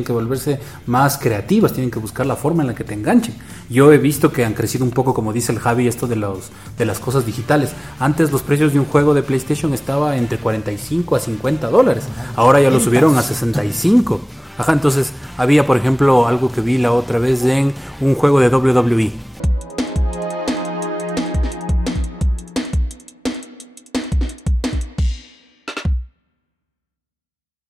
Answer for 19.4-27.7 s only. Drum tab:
CC |----------------|----------------|----------------|----------------|
HH |x-xxxxx-xxx-xxx-|x-xxxxx-xxx-xxx-|x-xxxxx-xxx-xxx-|x-xxxxx-xxx-xxx-|
SD |----o-------o---|----o--o----o---|----o-------o---|----o--o----o---|
BD |o-----o---------|------o---o--o--|o-----o---------|------o---o--o--|

CC |x---------------|----------------|
HH |----------------|----------------|
SD |--------oo------|----------------|
BD |o---------o-----|----------------|